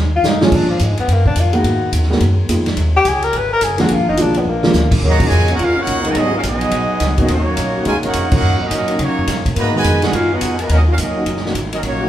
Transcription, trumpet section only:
5.07 F#4 C#5 D#5 A#5
5.25 F#4 C#5 D#5 G#5
5.53 D#4 A#4 C#5 F#5
5.62 C#4 F#4 A#4 F5
5.80 D#4 A#4 C#5 F#5
6.08 F#4 C#5 D#5 A#5
6.17 B3 F#4 G#4 D#5
6.36 C#4 F#4 A#4 F5
6.45 B3 F#4 G#4 D#5
7.21 B3 F#4 G#4 D#5
7.30 A#3 D#4 F#4 C#5
7.86 F4 A#4 C#5 G#5
8.04 D#4 A#4 C#5 F#5
8.34 D#4 A#4 C#5 F#5
8.62 C#4 F#4 A#4 D#5
8.74 C#4 F#4 A#4 D#5
9.02 A#3 D#4 F#4 C#5
9.58 F#4 B4 D#5 A#5
9.75 F#4 B4 D#5 G#5
10.02 D#4 G#4 B4 F#5
10.13 C#4 F#4 A#4 F5
10.32 D#4 G#4 B4 F#5
10.57 A5
10.62 F#4 B4 D#5 A#5
10.72 C#4 F#4 A#4 D#5
10.90 C#4 F#4 A#4 F5
11.01 C#4 F#4 A#4 D#5
11.74 C#4 F#4 A#4 D#5
11.85 A#3 D#4 F#4 C#5

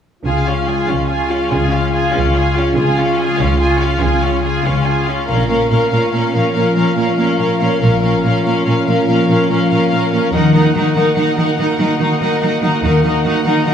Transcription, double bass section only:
0.26 C#2
0.89 C#2
1.52 C#2
2.14 C#2
2.76 C#2
3.39 C#2
4.02 C#2
4.65 C#2
5.29 A#1
7.82 A#1
10.33 D#2
12.83 D#2

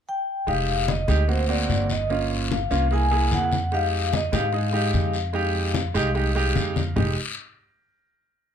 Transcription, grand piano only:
0.47 G#3 D#4 G4
1.08 G#3 D#4 G4
1.28 A#3 C4 F#4
1.48 A#3 C4 F#4
2.10 A#3 C#4 F4
2.71 A#3 C#4 F4
2.91 A#3 E4 G#4
3.11 A#3 E4 G#4
3.72 G#3 D#4 G4
4.32 G#3 D#4 G4
4.53 G#3 D#4 G#4
4.73 G#3 D#4 G4
5.33 G#3 D#4 G4
5.94 G#3 D#4 G4
6.15 G#3 D#4 G4
6.35 G#3 D#4 G4 D#5
6.56 F5
6.96 G#3 D#4 G4

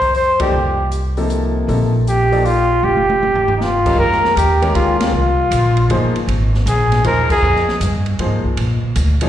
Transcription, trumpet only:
Already playing: C5
0.16 C5
0.41 G4
2.09 G4
2.46 F4
2.84 G4
3.57 D#4
3.63 F4
3.99 A#4
4.37 G4
4.75 F4
5.00 F4
6.69 G#4
7.06 A#4
7.32 G#4

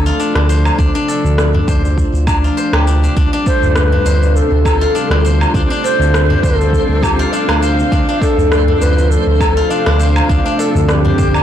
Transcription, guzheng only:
Already playing: D4 A4 C5
0.06 F4
0.20 D4
0.36 D4
0.49 C5
0.79 D4
0.95 D4
1.08 A4
1.54 D4
1.68 C5
2.27 D4
2.44 F4
2.57 C5
2.74 G4
2.87 D4
3.04 D4
3.17 D4
3.33 D4
3.46 A4
3.92 D4
4.06 C5
4.65 A4
4.81 F4
4.95 D4
5.11 D4
5.25 C5
5.54 D4
5.70 D4
5.84 A4
6.30 D4
6.43 C5
7.03 A4
7.19 F4
7.33 D4
7.49 D4
7.62 C5
7.92 D4
8.09 D4
8.22 A4
8.68 D4
8.81 C5
9.41 A4
9.57 F4
9.70 D4
9.86 D4
9.99 C5
10.29 D4
10.46 D4
10.59 A4
11.05 D4
11.18 C5

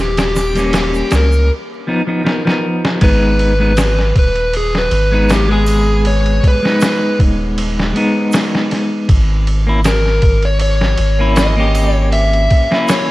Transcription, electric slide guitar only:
0.01 G4
0.20 G4
0.76 G4
1.15 A#4
3.04 B4
4.19 B4
4.57 G#4
4.78 B4
5.33 G4
5.52 G#4
6.07 C#5
6.47 B4
9.87 A#4
10.45 C#5
10.62 C#5
11.36 D#5
11.94 C#5
12.13 E5
12.90 C#5

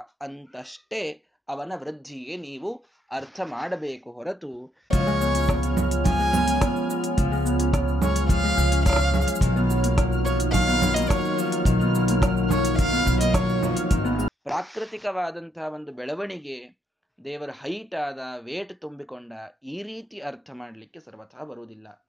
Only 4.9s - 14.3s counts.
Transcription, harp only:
Already playing: A#3 C#4
4.92 F3
5.07 G#3
5.20 B3
5.34 C#4
5.48 B3
5.76 G#3
6.05 F3
6.19 G#3
6.33 B3
6.47 C#4
6.61 B3
6.89 G#3
7.17 F3
7.31 G#3
7.45 B3
7.59 C#4
7.73 B3
8.01 G#3
8.29 F3
8.44 G#3
8.57 G#3
8.72 C#4
8.86 F3
9.14 G#3
9.41 D#3
9.56 B3
9.70 F#3
9.84 A#3
9.98 F#3
10.25 F3
10.54 D#3
10.68 B3
10.81 F#3
10.95 A#3
11.10 F#3
11.38 F3
11.66 D#3
11.80 B3
11.95 F#3
12.09 A#3
12.23 F#3
12.51 F3
12.78 D#3
12.93 B3
13.06 F#3
13.20 A#3
13.34 F#3
13.62 F3
13.90 D#3
14.04 B3
14.18 G#3

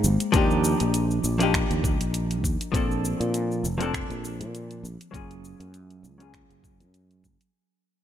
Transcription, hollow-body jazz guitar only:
Already playing: G#3 A#3 C4 D#4 G4
0.32 F3 A#3 D4 D#4
0.37 G4
1.38 F3 A#3 D4 D#4
1.43 G4
2.72 F3 A#3 C4 D4
2.76 A4
3.78 F3 A#3 C4 D4
3.82 A4
5.11 F#3 A#3 C#4 F4
5.16 G#4
6.18 F#3 A#3 C#4 F4
6.22 G#4

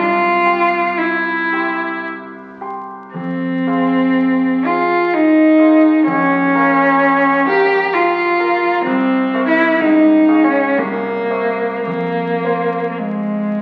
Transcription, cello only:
Already playing: F4
0.98 E4
3.14 C4
4.65 F4
5.14 D#4
6.08 C#4
7.48 G4
7.93 F4
8.84 C4
9.47 E4
9.80 D#4
10.44 C#4
10.78 A#3
11.84 A#3
12.91 A#3
12.98 G#3

